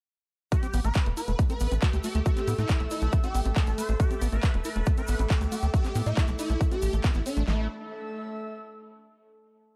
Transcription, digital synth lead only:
0.52 G4
0.85 B4
1.17 B4
1.50 B4
1.82 G4
2.04 G4
2.26 G4
2.58 E4
2.91 E4
3.24 G4
3.56 A4
3.78 C5
4.00 G4
4.32 B4
4.65 B4
4.98 B4
5.30 G4
5.52 G4
5.74 G4
6.06 E4
6.39 E4
6.72 G4
7.04 E4
7.26 D4
7.48 E4

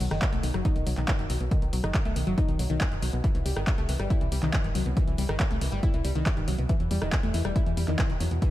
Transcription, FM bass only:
0.00 B1
0.11 F#1
0.33 B1
0.44 B1
0.54 F#1
0.76 B1
0.87 B1
0.97 B1
1.19 F#1
1.30 B1
1.40 B1
1.62 B1
1.73 B1
1.84 F#1
2.05 B1
2.16 B1
2.27 F#1
2.48 B1
2.59 B1
2.70 B1
2.91 F#1
3.02 B1
3.13 B1
3.35 C2
3.45 C2
3.56 G1
3.78 C2
3.89 C2
3.99 G1
4.21 C2
4.32 C2
4.43 C2
4.64 G1
4.75 C2
4.86 C2
5.07 C2
5.18 C2
5.29 G1
5.51 C2
5.61 C2
5.72 G1
5.94 C2
6.05 C2
6.15 C2
6.37 G1
6.48 C2
6.58 C2
6.80 E2
6.91 E2
7.02 E1
7.23 E2
7.34 E2
7.45 E1
7.66 E2
7.77 E2
7.88 E2
8.09 E1
8.20 E2
8.31 E2

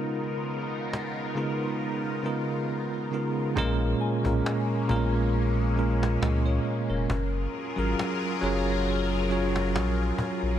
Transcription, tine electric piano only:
Already playing: C#3 G#3 B3 D#4 F4 A#4 F#5
1.35 C#3 G#3 B3 D#4 F4 A#4
2.23 C#3 G#3 B3 D#4 F4 A#4
3.11 C#3 G#3 B3 D#4 F4 A#4
3.56 A#2 G#3 C#4 F4 A#4
4.24 A#2 G#3 C#4 F4 A#4
4.88 A#2 G#3 B3 F4 A#4
4.96 C#4
5.76 A#2 G#3 C#4 F4 A#4
6.22 D#5
6.46 F4 C#5
6.90 C#4 A#4
7.76 F#3 C#4 F4 G#4 A#4
8.41 F#3 C#4 F4 G#4 C#5
9.29 F#3 C#4 F4 G#4 C#5
9.75 G#5

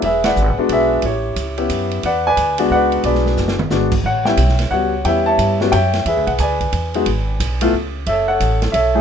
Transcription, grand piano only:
0.05 G#4 B4 E5
0.25 B4 D5 F#5
0.58 G#3 B3 D4 F#4
0.72 G#4 B4 E5
1.06 E4 G4 C#5
1.58 B3 C#4 E4 G4
2.06 B4 D5 F#5
2.27 B4 D5 G#5
2.59 G#3 B3 D4 F#4
2.72 B4 D5 F#5
3.04 G#3 B3 D4 F#4 G#4 B4 D5
3.71 G#3 B3 D4 F#4
4.06 C#5 F#5
4.26 G3 B3 C#4 E4 C#5 E5 G5
4.71 G3 B3 C#4 F#4 C#5 F#5
5.05 G3 B3 C#4 E4 C#5 E5 G5
5.26 C#5 E5 A5
5.61 G3 B3 C#4 F#4
5.72 C#5 E5 G5
6.06 G#4 B4 E5
6.27 F#5
6.40 B4 D5 G#5
6.95 G#3 B3 D#4 F#4
7.61 A3 B3 E4 F4
8.07 A4 C#5 E5
8.28 A4 C#5 F#5
8.72 A4 C#5 E5
8.95 A3 C#4 E4 G#4

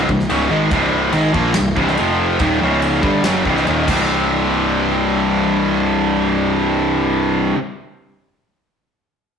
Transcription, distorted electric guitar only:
0.08 C2 G2
0.29 C#2 G#2 C#3
0.49 G#2 D#3 G#3
0.71 C2 G2 C3
1.12 G#2 D#3 G#3
1.33 A#2 F3 A#3
1.56 C2 G2
1.76 C2 G2 C3
1.98 F2 C3 F3
2.40 D#2 A#2 D#3
2.61 C#2 G#2 C#3
3.02 G2 D3 G3
3.24 F#2 C#3 F#3
3.44 C2 G2 C3
3.66 D#2 A#2 D#3
3.86 C2 G2
3.90 C3

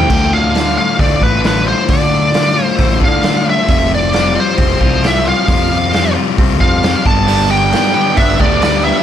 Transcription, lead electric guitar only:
Already playing: G5
0.33 F5
0.78 F5
1.00 D5
1.23 B4
1.47 B4
1.68 C5
1.90 D5
2.65 C5
3.04 F5
3.50 E5
3.95 D5
4.40 C5
5.07 E5
5.29 F5
6.61 F5
7.06 A5
7.51 G5
7.95 G5
8.17 E5
8.41 D5
8.63 D5
8.85 E5

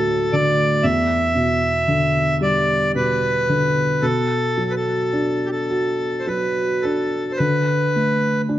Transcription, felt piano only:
Already playing: D2 A2 D3 F#3
0.33 D3
0.84 E2
1.35 B2
1.88 D3
2.41 G3
2.95 B2
3.49 D3
4.02 B2
4.57 F#3
5.13 D4
5.70 F#4
6.27 F#3
6.85 D4
7.40 D3
7.96 A3
8.49 D4

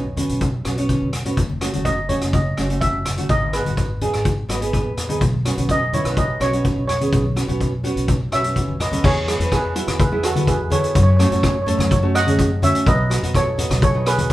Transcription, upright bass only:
Already playing: B1
0.30 B1
0.65 B1
1.01 B1
1.37 F#1
1.73 F#1
2.21 F#1
2.57 F#1
2.93 F#1
3.29 G#1
3.66 G#1
4.13 G#1
4.49 G#1
4.85 A#1
5.21 B1
5.57 B1
6.04 B1
6.40 B1
6.76 B1
7.13 B1
7.48 B1
7.96 B1
8.32 B1
8.68 B1
9.04 E2
9.40 E2
9.87 E2
10.95 F#2
11.31 F#2
11.79 F#2
12.87 B1
13.23 B1
13.70 B1

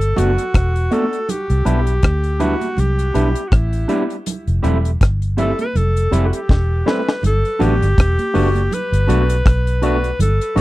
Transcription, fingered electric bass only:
Already playing: G1
0.18 F#1
0.55 E1
1.50 C2
1.66 B1
2.03 D2
2.78 C2
3.15 B1
3.52 A1
4.47 F1
4.64 E1
5.01 G1
5.75 F1
6.12 F1
6.50 E1
7.24 G1
7.61 A1
7.82 G1
7.98 E1
8.35 F#1
8.92 G1
9.09 B1
9.46 B1
10.19 G1
10.57 A1

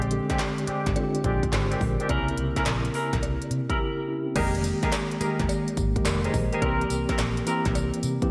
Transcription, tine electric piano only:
Already playing: D3 G#3 C4 G4
0.11 D3 G#3 C4 G4
0.96 D3 G#3 C4 F4
1.03 G4
1.53 G#4 C5
1.72 A#4 D5
2.00 G4 A#4
2.09 C#3 A#3 C4 E4
3.70 G4 A#4
3.79 E4 G4
4.08 C#4 E4
4.27 C4
4.35 D#3 G#3 A#3 G4
5.21 D#3 G#3 A#3 G4
5.96 D#3 G#3 A#3 G4
6.06 G4 A#4
6.25 G#4 C5
6.34 C5 D#5
6.53 G4 A#4
6.62 E3 A#3 C4 G4
7.46 E3 A#3 C4 G4
8.22 E3 A#3 C4 G4

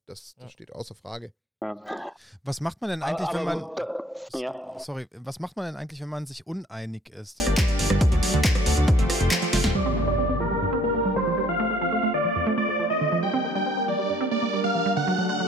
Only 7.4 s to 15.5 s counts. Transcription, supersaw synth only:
9.75 D5
10.07 D5
10.40 A#4
10.84 A#4
11.16 C5
11.49 F5
11.81 F5
12.14 D5
12.58 D5
12.90 D#5
13.23 G5
13.55 G5
13.88 D5
14.31 D5
14.64 F5
14.97 F#5
15.29 F#5

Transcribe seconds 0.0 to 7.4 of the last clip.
Das, das Ja. steht außer Frage. Ja. Was macht man denn eigentlich, Aber- wenn man. aber da- ja. Sorry, was macht man denn eigentlich, wenn man sich uneinig ist?